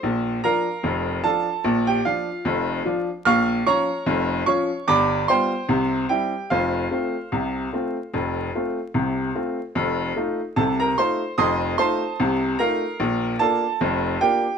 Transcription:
X:1
M:2/4
L:1/16
Q:"Swing 16ths" 1/4=74
K:F
V:1 name="Upright piano"
[cc']2 [Bfb]4 [Aa]2- | [Aa] [Gg] [Ff]2 z4 | [f_d'f']2 [_dbd']4 [dd']2 | [d=bd']2 [cgc']4 [Gg]2 |
[Fcf]8- | [Fcf]4 z4 | z4 [Aa] [Bb] [cc']2 | [_ec'_e']2 [cac']4 [Bfb]2- |
[Bfb]2 [Aa]4 [Gg]2 |]
V:2 name="Upright piano"
[B,,,B,,]2 [F,DF]2 [F,,,F,,]2 [F,DF]2 | [B,,,B,,]2 [F,D]2 [F,,,F,,]2 [F,DF]2 | [B,,,B,,]2 [F,_DF]2 [F,,,F,,]2 [F,DF]2 | [G,,,G,,]2 [G,=B,F]2 [C,,C,]2 [G,CE]2 |
[F,,,F,,]2 [A,CF]2 [C,,C,]2 [A,CF]2 | [F,,,F,,]2 [A,CF]2 [C,,C,]2 [A,CF]2 | [F,,,F,,]2 [A,_EF]2 [C,,C,]2 [A,EF]2 | [F,,,F,,]2 [A,_EF]2 [C,,C,]2 [A,EF]2 |
[B,,,B,,]2 [B,DF]2 [F,,,F,,]2 [B,DF]2 |]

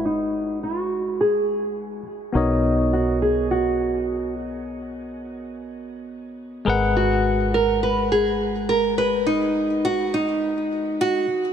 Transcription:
X:1
M:4/4
L:1/8
Q:1/4=104
K:G#m
V:1 name="Tine electric piano"
[G,FGBf]6- [G,FGBf] z | [B,FAcd]8- | [B,FAcd]6- [B,FAcd] [G,GABf]- | [G,GABf]8- |
[G,GABf]6- [G,GABf] z |]
V:2 name="Nylon-string guitar"
D2 F2 G3 z | D2 F G F3 z | z8 | F2 A B G2 A B |
D2 F D3 F2 |]
V:3 name="Fretless electric bass" clef=bass
G,,,8 | B,,,8- | B,,,6- B,,, G,,,- | G,,,8- |
G,,,8 |]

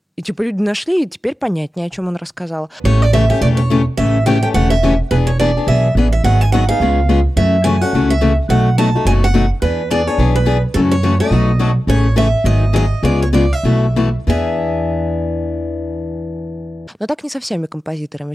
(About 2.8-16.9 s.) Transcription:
X:1
M:4/4
L:1/8
Q:"Swing" 1/4=213
K:Emix
V:1 name="Steel-string acoustic guitar"
c d e e d c2 z | e2 =g g f e2 z | B c d2 e2 z e | f g f =f4 z |
e2 g f2 e2 z | f2 a2 g f2 z | B2 d c2 B2 z | A c2 ^d4 z |
c2 e2 ^d2 d2 | d c d e4 z | e8- | e8 |]
V:2 name="Steel-string acoustic guitar"
[C,E,A,C=G] z [C,E,A,CG] [A,CG] [C,E,A,CG] z [C,E,A,CG] z | [C,E,A,C=G] z [C,E,A,CG] [A,CG] [C,E,A,CG] z [C,E,A,CG] z | [E,B,DG] z [E,B,DG] [B,DG] [E,B,DG] z [E,B,DG] z | [^D,F,B,^DG] z [D,F,B,DG] [B,DG] [C,G,B,^EG] z [C,G,B,EG] z |
[C,E,A,CF] z [C,E,A,CF] [A,CF] [C,E,A,CF] z [C,E,A,CF] z | [B,,F,A,^DF] z [B,,F,A,DF] [A,DF] [B,,F,A,DF] z [B,,F,A,DF] z | [E,B,DG] z [E,B,DG] [B,DG] [E,B,DG] z [E,B,DG] z | [C,E,A,CF] z [C,E,A,CF] [A,CF] [B,,F,A,^DF] z [B,,F,A,DF] z |
[C,E,A,CG] z [C,E,A,CG] z [^D,F,B,^DG] z [D,F,B,DG] z | [C,G,B,^EG] z [C,G,B,EG] z [B,,=E,A,=EF] z [B,,E,A,EF] z | [E,B,DG]8- | [E,B,DG]8 |]
V:3 name="Upright bass" clef=bass
A,,,4 E,,,4 | A,,,4 E,,,4 | E,,,4 B,,,2 A,,,2 | G,,,4 C,,4 |
F,,4 C,,4 | B,,,4 F,,,4 | E,,4 B,,,4 | F,,4 B,,,4 |
A,,,4 G,,,4 | C,,4 B,,,4 | E,,8- | E,,8 |]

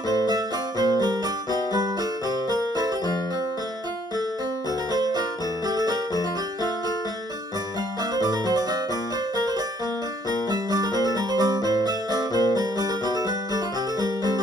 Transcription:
X:1
M:6/8
L:1/16
Q:3/8=85
K:F
V:1 name="Harpsichord"
c2 e2 d2 c2 B2 d2 | G2 =B2 A2 G2 _B2 A G | F8- F2 z2 | [K:Dm] A B c2 B2 A2 G A B2 |
A F G2 F2 A6 | d2 f2 e c d B c d _e2 | d2 c2 B c d6 | [K:Gdor] B2 e2 d B c A B c d2 |
c2 e2 d2 c2 B2 d B | G A =B2 A F G A _B2 A G |]
V:2 name="Harpsichord"
A,,2 A,2 [CF]2 B,,2 G,2 [DG]2 | =B,,2 G,2 [DF]2 C,2 _B,2 [CE]2 | F,,2 C2 A,2 F2 A,2 C2 | [K:Dm] D,,2 A,2 [DF]2 E,,2 A,2 [^CG]2 |
F,,2 D2 A,2 F2 A,2 D2 | G,,2 G,2 [B,D]2 A,,2 ^F,2 [CD]2 | B,,2 D2 B,2 G2 B,2 D2 | [K:Gdor] B,,2 G,2 [G,D]2 B,,2 G,2 [G,C]2 |
A,,2 A,2 [A,C]2 B,,2 G,2 [G,D]2 | =B,,2 G,2 [G,D]2 C,2 G,2 [G,C]2 |]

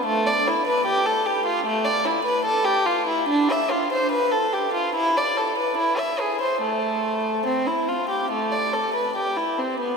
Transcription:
X:1
M:4/4
L:1/16
Q:1/4=72
K:Am
V:1 name="Violin"
A, d E B G A G F A, d E B A G F E | D e F c B A G F E d A B E e ^G c | A,4 C E F G A, d A B G E C B, |]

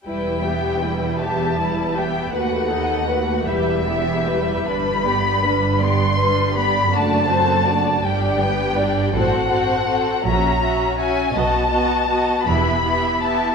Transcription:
X:1
M:6/8
L:1/8
Q:3/8=54
K:Em
V:1 name="Violin section"
g3 a2 g | f3 e3 | b3 c'2 b | a3 g3 |
f3 ^a2 ^g | a3 b2 a |]
V:2 name="Violin section"
[EB] [Ge] [EB] [Ge] [EB] [Ge] | B [A^d] B [EB] [Ge] [EB] | B [Gd] B [Gd] B [Gd] | [Fd] [Ac] [Fd] [Gd] [Bg] [Gd] |
[Ac] [Ac] [Ac] [Fe] [Fe] [Fe] | [F^d] [Fd] [Fd] [Ge] [Ge] [Ge] |]
V:3 name="Viola section"
[G,E] [B,G] [G,E] [B,G] [G,E] [B,G] | [A,F] [B,^D] [A,F] [G,G] [B,E] [G,G] | [G,D] B, [G,D] B, [G,D] B, | [A,D] [CF] [A,D] [G,D] [B,G] [G,D] |
[CF] [CF] [CF] [^CF] [CF] [CF] | [B,F] [B,F] [B,F] [B,E] [B,E] [B,E] |]
V:4 name="Cello section" clef=bass
E,,6 | ^D,,3 E,,3 | G,,6 | F,,3 G,,3 |
A,,3 ^A,,3 | B,,3 E,,3 |]
V:5 name="Double bass section" clef=bass
E,,,6 | ^D,,3 E,,,3 | G,,,6 | F,,,3 G,,,3 |
A,,,3 ^A,,,3 | B,,,3 E,,,3 |]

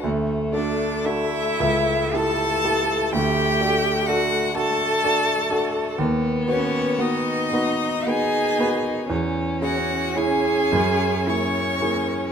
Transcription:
X:1
M:6/8
L:1/8
Q:3/8=39
K:D
V:1 name="Violin"
z d e2 a2 | g2 f a3 | [K:B] z c d2 g2 | z f g2 c'2 |]
V:2 name="Cello"
z D E2 A2 | G2 F A3 | [K:B] z C D2 G2 | z F G2 c2 |]
V:3 name="Grand piano"
D,, [DFA] [DFA] C,, [EGA] [EGA] | D,, [DFA] [DFA] [DFA] [DFA] [DFA] | [K:B] D,, [B,FB] [B,FB] [B,FB] [B,FB] [B,FB] | E,, [CEG] [CEG] F,, [A,EG] [A,EG] |]
V:4 name="Violin"
A,6- | A,6 | [K:B] B,3 D3 | C6 |]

